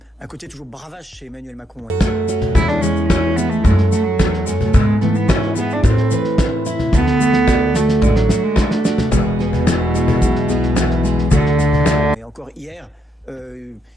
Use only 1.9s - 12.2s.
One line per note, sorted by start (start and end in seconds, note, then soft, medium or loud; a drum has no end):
1.90 2.52 F#2 medium
1.90 2.52 F#3 medium
1.90 2.00 A3 medium
1.90 2.61 F#4 medium
2.01 2.53 A3 medium
2.01 2.61 A3 medium
2.01 kick medium
2.01 cajon slap medium
2.01 snare medium
2.01 shaker medium
2.27 2.61 C#4 medium
2.27 2.53 F#4 medium
2.27 snare soft
2.27 cajon slap soft
2.27 shaker medium
2.41 cajon bass medium
2.41 snare soft
2.54 3.61 E2 medium
2.54 3.63 E2 medium
2.54 2.81 E3 medium
2.54 3.71 E3 medium
2.54 3.09 G#3 medium
2.54 3.63 C#4 medium
2.54 2.70 E4 loud
2.54 kick medium
2.54 cajon bass medium
2.54 snare soft
2.54 shaker medium
2.68 2.83 D4 medium
2.68 snare soft
2.82 3.61 E3 medium
2.82 3.37 G#3 medium
2.82 3.08 C#4 medium
2.82 snare soft
2.82 shaker medium
2.96 shaker soft
3.09 3.62 G#3 medium
3.09 3.38 C#4 medium
3.09 3.71 C#4 medium
3.09 kick medium
3.09 snare medium
3.09 cajon slap medium
3.09 shaker medium
3.36 3.65 G#3 medium
3.36 3.51 B3 medium
3.36 3.65 E4 medium
3.36 snare soft
3.36 cajon slap soft
3.36 shaker medium
3.49 3.65 A3 medium
3.49 shaker soft
3.63 4.19 F#2 medium
3.63 3.91 F#2 medium
3.63 3.90 G#3 medium
3.63 4.18 A3 medium
3.63 kick medium
3.63 cajon bass medium
3.63 snare soft
3.63 cajon slap soft
3.63 shaker medium
3.78 cajon slap soft
3.78 snare soft
3.91 4.71 F#3 medium
3.91 4.05 A3 medium
3.91 4.80 F#4 medium
3.91 snare soft
3.91 cajon slap soft
3.91 shaker medium
4.04 4.47 F#3 medium
4.19 4.47 E2 medium
4.19 4.73 A3 medium
4.19 kick medium
4.19 cajon slap medium
4.19 snare medium
4.19 shaker medium
4.34 snare soft
4.45 4.74 F#2 medium
4.45 4.59 G#3 medium
4.45 4.80 C#4 medium
4.45 cajon slap soft
4.45 snare soft
4.45 shaker medium
4.60 4.76 A3 medium
4.60 cajon bass medium
4.60 snare soft
4.74 5.80 G#2 medium
4.74 5.81 G#2 medium
4.74 5.01 G#3 medium
4.74 5.00 B3 medium
4.74 kick medium
4.74 cajon bass loud
4.74 snare soft
4.74 shaker medium
5.01 5.81 E3 medium
5.01 5.18 A3 medium
5.01 5.55 B3 medium
5.01 snare soft
5.15 5.30 B3 medium
5.15 shaker soft
5.29 5.81 G#3 medium
5.29 5.56 C#4 medium
5.29 5.89 E4 medium
5.29 kick medium
5.29 snare medium
5.29 cajon slap loud
5.29 shaker medium
5.42 snare soft
5.56 5.89 B3 medium
5.56 5.74 B3 medium
5.56 5.81 G#4 medium
5.56 snare soft
5.56 cajon slap soft
5.56 shaker medium
5.70 5.85 D4 medium
5.70 shaker soft
5.83 6.10 A2 loud
5.83 6.93 A2 medium
5.83 6.93 A3 medium
5.83 6.36 C4 medium
5.83 kick medium
5.83 cajon bass loud
5.83 snare soft
5.83 cajon slap soft
5.83 shaker medium
5.97 snare soft
5.97 cajon slap soft
6.11 6.90 E3 medium
6.11 6.99 B4 medium
6.11 snare soft
6.11 cajon slap soft
6.11 shaker medium
6.24 snare soft
6.38 6.91 A3 medium
6.38 6.99 C4 medium
6.38 kick medium
6.38 snare medium
6.38 cajon slap medium
6.38 shaker medium
6.65 6.93 E4 medium
6.65 6.99 E4 medium
6.65 snare soft
6.65 cajon slap soft
6.65 shaker medium
6.79 cajon bass medium
6.79 snare soft
6.92 7.98 D2 medium
6.92 9.12 D3 medium
6.92 7.20 A3 medium
6.92 7.77 B3 loud
6.92 kick medium
6.92 cajon bass medium
6.92 snare soft
6.92 cajon slap soft
6.92 shaker medium
7.07 snare soft
7.21 8.28 A3 medium
7.21 7.74 A3 medium
7.21 shaker medium
7.33 snare medium
7.33 shaker soft
7.48 8.01 D4 medium
7.48 8.02 D4 medium
7.48 kick medium
7.48 cajon slap medium
7.48 snare medium
7.48 shaker medium
7.75 8.56 A3 medium
7.75 8.06 A3 medium
7.75 8.83 F#4 medium
7.75 snare medium
7.75 shaker medium
7.89 snare medium
7.89 shaker soft
8.02 8.28 A1 medium
8.02 8.18 G#3 medium
8.02 8.83 D4 medium
8.02 8.57 D4 medium
8.02 cajon bass medium
8.02 kick medium
8.02 cajon slap soft
8.02 shaker medium
8.16 8.46 F#3 medium
8.16 cajon slap soft
8.16 snare medium
8.29 9.09 A3 medium
8.29 9.17 F#4 medium
8.29 cajon slap soft
8.29 snare medium
8.29 shaker medium
8.44 8.73 G#3 medium
8.56 9.18 A3 medium
8.56 9.09 D4 medium
8.56 kick medium
8.56 cajon slap medium
8.56 snare medium
8.56 shaker medium
8.71 9.11 A3 medium
8.71 snare medium
8.85 9.12 D4 medium
8.85 9.09 F#4 medium
8.85 snare medium
8.85 shaker medium
8.98 cajon bass medium
8.98 snare medium
8.98 shaker soft
9.11 10.18 E1 medium
9.11 11.31 E2 medium
9.11 11.27 B2 medium
9.11 9.39 B3 medium
9.11 10.49 G#4 medium
9.11 cajon bass medium
9.11 kick medium
9.11 snare soft
9.11 shaker medium
9.39 9.94 B3 medium
9.39 11.28 G#4 medium
9.39 snare soft
9.53 cajon bass medium
9.53 snare soft
9.66 10.74 E3 medium
9.66 10.48 B3 medium
9.66 10.21 E4 medium
9.66 cajon slap medium
9.66 snare medium
9.66 shaker loud
9.94 11.02 G#3 medium
9.94 11.31 B3 medium
9.94 snare soft
9.94 shaker medium
10.08 cajon bass medium
10.08 snare soft
10.21 11.28 B1 medium
10.21 10.76 B2 medium
10.21 10.76 E4 medium
10.21 kick medium
10.21 snare soft
10.21 shaker loud
10.36 snare soft
10.49 11.31 B3 medium
10.49 11.03 G#4 medium
10.49 snare soft
10.49 shaker medium
10.63 snare soft
10.75 11.28 E3 medium
10.75 11.37 E4 medium
10.75 cajon slap medium
10.75 snare medium
10.75 shaker medium
10.91 snare soft
11.03 11.28 G#3 medium
11.03 11.32 G#4 medium
11.03 snare soft
11.03 shaker medium
11.19 snare soft
11.31 12.15 D2 medium
11.31 12.15 D3 medium
11.31 12.15 D3 loud
11.31 11.85 A3 medium
11.31 11.59 A3 medium
11.31 12.12 D4 medium
11.31 12.15 F#4 medium
11.31 11.58 F#4 medium
11.31 cajon bass medium
11.31 kick medium
11.31 snare soft
11.31 shaker medium
11.46 snare soft
11.59 12.14 A3 medium
11.59 11.86 A4 medium
11.59 snare soft
11.59 shaker medium
11.73 cajon bass medium
11.73 snare soft
11.85 12.15 A3 medium
11.85 12.15 D4 medium
11.85 12.15 F#4 medium
11.85 cajon slap medium
11.85 snare medium
11.85 shaker loud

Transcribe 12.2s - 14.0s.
Et encore hier, euh,